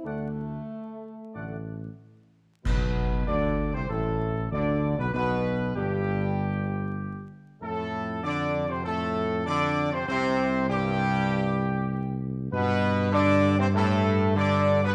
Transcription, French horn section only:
X:1
M:4/4
L:1/16
Q:1/4=97
K:G
V:1 name="French horn section"
A,12 z4 | B,4 D3 C A,4 D3 B, | B,4 G,8- G,2 z2 | A,4 D3 C A,4 D3 C |
C4 G,8- G,2 z2 | B,4 D3 C A,4 D3 B, |]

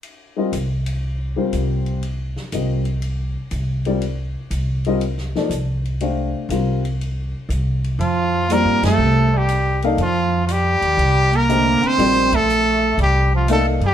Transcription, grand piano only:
X:1
M:4/4
L:1/8
Q:"Swing" 1/4=120
K:Fmix
V:1 name="Grand piano"
z [G,CFBe] z3 [G,CFBc]3 | z2 [G,CFBe] z4 [G,CFBd] | z3 [G,CFBe] z [F,B,EAd] z2 | [A,DGcf]2 [G,CFBf] z4 z |
z2 [G,CFcd]3 z2 [B,EAdf] | z6 [D,A,Gce]2 | [G,CFBd] z4 z [B,EAdf] z |]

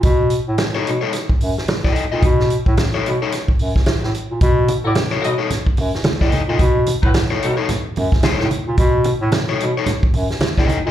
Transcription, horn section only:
X:1
M:4/4
L:1/16
Q:"Swing 16ths" 1/4=110
K:Bmix
V:1 name="Horn section"
z16 | z16 | z3 [FA=d] z2 [FA^d] z8 z | z3 [DFB] z2 [DFA] z8 z |
z16 |]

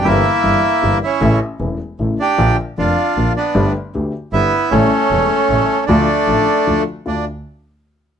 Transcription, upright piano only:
X:1
M:3/4
L:1/8
Q:1/4=154
K:Dm
V:1 name="Upright piano" clef=bass
[G,,,G,,E,G,B,G] z [G,,,G,,E,G,B,G] z [G,,,G,,E,G,B,G] z | [A,,,A,,^C,E,A,E] z [E,,,E,,C,E,A,E] z [A,,,A,,C,E,A,E] z | [B,,,B,,D,F,B,F] z [F,,,F,,D,F,B,F] z [B,,,B,,D,F,B,F] z | [G,,,G,,D,A,=B,G] z [D,,D,A,B,G] z [G,,,G,,D,A,B,G] z |
[A,,,A,,^C,G,A,E] z [E,,,E,,C,G,A,E] z [A,,,A,,C,G,A,E] z | [D,,D,F,A,F] z [A,,,A,,D,F,A,F] z [D,,D,F,A,F] z | [D,,A,DF] z4 z |]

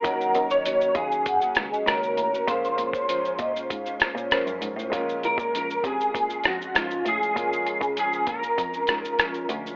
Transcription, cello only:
X:1
M:4/4
L:1/16
Q:1/4=98
K:Bbm
V:1 name="Cello" clef=bass
E,,2 E,,3 z E,,4 D,,2 D,,2 =A,,2 | B,,2 B,,3 z B,,2 A,,2 B,, B,, z G,, A,, =A,, | B,,3 B,,3 C,2 B,,2 F,,2 A,,2 =A,,2 | B,,3 D,3 B,,2 F,,2 A,,4 =D,,2 |]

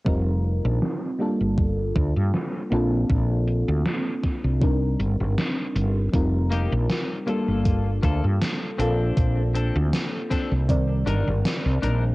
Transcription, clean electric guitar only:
X:1
M:4/4
L:1/16
Q:"Swing 16ths" 1/4=79
K:Bb
V:1 name="Clean electric guitar"
z16 | z16 | z2 [B,EG] z3 [B,FA]4 [B,FA] z3 [CDA]2- | [CDA]2 [CDA] z3 [CDA] z3 [DEB] z3 [DEB] z |]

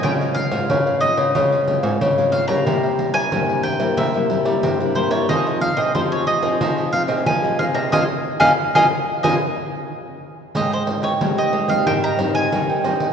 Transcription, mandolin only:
X:1
M:4/4
L:1/16
Q:1/4=91
K:Fm
V:1 name="Mandolin"
g2 f4 e8 f b- | b3 a3 g2 =e6 c d | e2 f e c d e4 f2 a2 f b | [efa] z2 [efa] z [efa] z2 [efa] z6 z |
[K:Ab] e c2 d2 e2 f g b2 a3 z2 |]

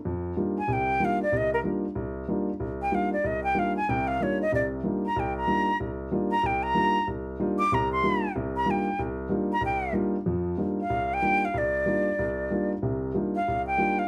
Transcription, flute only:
X:1
M:4/4
L:1/8
Q:"Swing" 1/4=188
K:Cm
V:1 name="Flute"
z3 a g2 f d | e B z6 | z g f d e g f a | g f _d e =d z2 b |
g b3 z3 b | g b3 z3 d' | b c'3 z b g2 | z3 b g2 z2 |
z3 f2 g2 f | d6- d z | z3 f2 g2 f |]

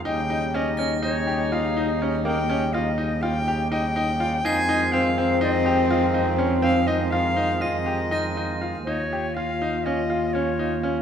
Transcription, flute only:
X:1
M:9/8
L:1/8
Q:3/8=82
K:Ebmix
V:1 name="Flute"
g2 e2 d2 f2 z | g2 e2 g2 g3 | a2 f2 e2 e2 z | f e f2 e4 z |
d2 f2 e2 d2 z |]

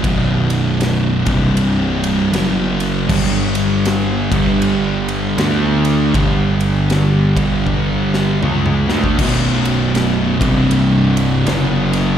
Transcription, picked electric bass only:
X:1
M:4/4
L:1/8
Q:"Swing" 1/4=79
K:Glyd
V:1 name="Picked electric bass" clef=bass
B,,,,3 =C,,,3 F,,,2 | G,,,3 G,,,3 D,,2 | G,,,3 G,,,3 C,, D,, | [K:Clyd] B,,,,3 C,,,3 F,,,2 |]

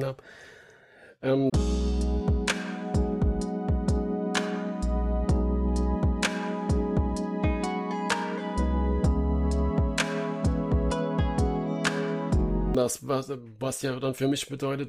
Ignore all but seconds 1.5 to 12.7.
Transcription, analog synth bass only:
X:1
M:4/4
L:1/16
Q:"Swing 16ths" 1/4=64
K:B
V:1 name="Analog synth bass" clef=bass
B,,,3 z3 G,,, G,,, z6 A,,,2 | B,,,3 z3 A,,, A,,, z6 =C,,2 | C,,3 z3 B,,, B,,, z6 F,,,2 |]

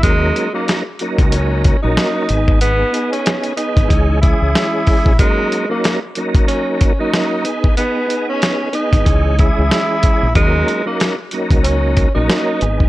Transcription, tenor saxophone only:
X:1
M:4/4
L:1/16
Q:"Swing 16ths" 1/4=93
K:D#phr
V:1 name="Tenor saxophone"
G,3 A,2 z3 C3 D4- D | B,3 C3 D4 E6 | G,3 A,2 z3 C3 D4- D | B,3 C3 D4 E6 |
G,3 A,2 z3 C3 D4- D |]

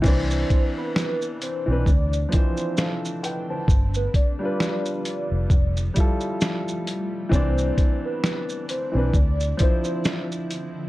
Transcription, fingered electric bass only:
X:1
M:4/4
L:1/16
Q:"Swing 16ths" 1/4=66
K:C
V:1 name="Fingered electric bass" clef=bass
C,,2 z4 z B,,, D,,2 z6 | G,,,2 z4 z F,,, F,,,2 z6 | C,,2 z4 z B,,, D,,2 z6 |]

